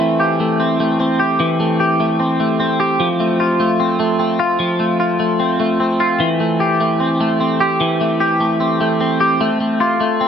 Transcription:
clean electric guitar
Already playing: E3 C4
0.00 A3
0.20 G4
0.40 A3
0.60 C4
0.80 A3
1.00 C4
1.19 G4
1.40 E3
1.60 A3
1.80 G4
2.00 A3
2.20 C4
2.40 A3
2.60 C4
2.80 G4
3.00 F3
3.20 A3
3.40 F4
3.60 A3
3.80 C4
4.00 A3
4.19 C4
4.39 F4
4.59 F3
4.79 A3
5.00 F4
5.19 A3
5.40 C4
5.60 A3
5.80 C4
6.00 F4
6.20 E3
6.40 A3
6.60 G4
6.80 A3
7.00 C4
7.20 A3
7.40 C4
7.60 G4
7.80 E3
8.01 A3
8.20 G4
8.40 A3
8.60 C4
8.80 A3
9.01 C4
9.20 G4
9.41 A3
9.60 A3
9.80 F4
10.00 A3
10.21 C4

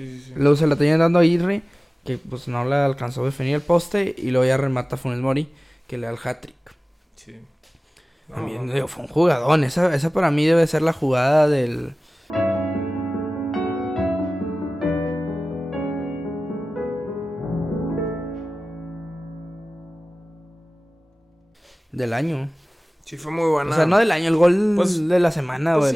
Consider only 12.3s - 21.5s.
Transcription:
grand piano
12.33 G2 E4 C#5 E5
12.55 C#4
12.75 A3
12.95 C#4
13.14 A3
13.35 C#4
13.54 A3 F#4 F#5
13.76 B3
13.96 F#2 E4 E5
14.19 D4
14.41 A3
14.61 D4
14.81 E2 D4 B4 D5
15.05 B3
15.27 G#3
15.51 B3
15.73 G#3 C#4 C#5
15.99 B3
16.25 G#3
16.50 A3
16.76 B3 G#4 B4
17.07 G#3
17.38 B2
17.43 A1
17.52 E2
17.61 E3
17.69 A3 B3
17.81 C#4
17.90 E4
17.98 A4

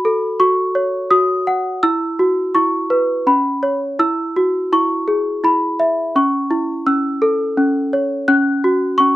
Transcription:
celesta
Already playing: F#4 B5
0.05 A4
0.40 F#4 C#6
0.75 C#5
1.11 F#4 D#6
1.47 F#5
1.83 E4 E6
2.19 F#4
2.55 E4 C#6
2.90 B4
3.27 C#4 B5
3.63 C#5
3.99 E4 E6
4.36 F#4
4.73 E4 C#6
5.08 G#4
5.44 E4 B5
5.80 E5
6.16 C#4 C#6
6.51 E4
6.87 C#4 E6
7.22 A4
7.57 C#4
7.93 C#5
8.28 C#4 F#6
8.64 F#4
8.98 C#4 C#6

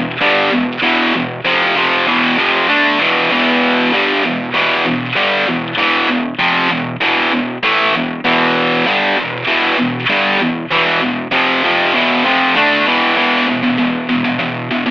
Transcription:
distorted electric guitar
Already playing: E2 B2
0.21 G2 D3 G3
0.51 E2 B2
0.82 E2 B2 E3
1.14 E2 B2
1.45 F2 C3 F3
1.76 F2 C3 F3
2.07 E2 B2 E3
2.38 F2 C3 F3
2.69 D3 A3 D4
3.00 E2 B2 E3
3.31 E2 B2 E3
3.93 G2 D3 G3
4.23 E2 B2
4.54 E2 B2 E3
4.85 E2 B2
5.16 G2 D3 G3
5.47 E2 B2
5.77 E2 B2 E3
6.08 E2 B2
6.39 F2 C3 F3
6.70 E2 B2
7.01 E2 B2 E3
7.32 E2 B2
7.63 A2 E3 A3
7.94 E2 B2
8.24 E2 B2 E3
8.86 G2 D3 G3
9.17 E2 B2
9.47 E2 B2 E3
9.78 E2 B2
10.10 G2 D3 G3
10.40 E2 B2
10.71 E2 B2 E3
11.02 E2 B2
11.32 F2 C3 F3
11.64 F2 C3 F3
11.94 E2 B2 E3
12.24 F2 C3 F3
12.56 D3 A3 D4
12.86 E2 B2 E3
13.17 E2 B2 E3
13.48 E2 B2
13.64 E2 B2
13.78 E2 B2
14.09 E2 B2
14.24 E2 B2
14.39 E2 B2
14.71 E2 B2
14.86 E2 B2

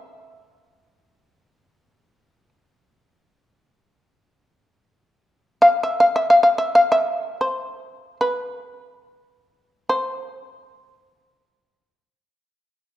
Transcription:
shamisen
Already playing: E5
5.62 F5
5.83 E5
6.00 F5
6.16 E5
6.30 F5
6.43 F5
6.58 E5
6.75 F5
6.92 E5
7.41 C5
8.21 B4
9.89 C5

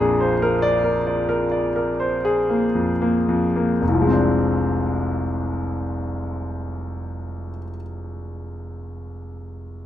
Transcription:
grand piano
Already playing: A#1 F2 A#3 D4
0.00 G#4
0.20 C5
0.42 A#4
0.62 D5
0.84 A#4
1.07 D5
1.29 A#4
1.51 D5
1.76 A#4
2.00 C5
2.25 G#4
2.49 A#3
2.75 F2
3.02 A#3
3.29 F2
3.56 A#3
3.82 F1
3.88 C2
3.94 F3
4.01 G#3
4.07 C4
4.14 D4

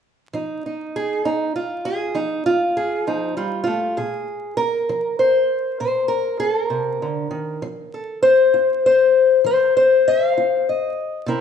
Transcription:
steel-string acoustic guitar
0.33 F3 D#4
0.66 D#4
0.96 G#4
1.25 C4 D#4
1.56 F4
1.85 G#4
2.15 F3 D#4
2.46 F4
2.77 G#4
3.07 F3 D#4
3.37 G3 F4
3.64 A3 F4
3.97 A#2 G#4
4.57 A#4
4.89 F3
5.19 C5
5.80 A#2 C5
6.08 A#4
6.40 A4
6.63 A#4
6.70 C3
7.02 D3
7.31 D#3
7.62 F3
7.94 A4
8.22 C5
8.54 F4
8.86 C5
9.44 F3 C5
9.77 C5
10.08 E5
10.28 F5
10.37 F4
10.69 D#5
11.26 C3 C4 E4 A#4

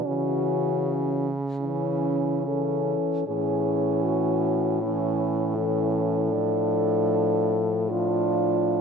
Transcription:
french horn
0.04 C#3 E3 C#4 F#4
1.60 E3 C#4 E4
2.46 E3 C#4 A4
3.26 A2 E3 C#4 G#4
4.04 F#4
4.82 E3 C#4 E4
5.55 E3 C#4 A4
5.91 A4
6.32 F3 D4
7.89 F3 D4 F4

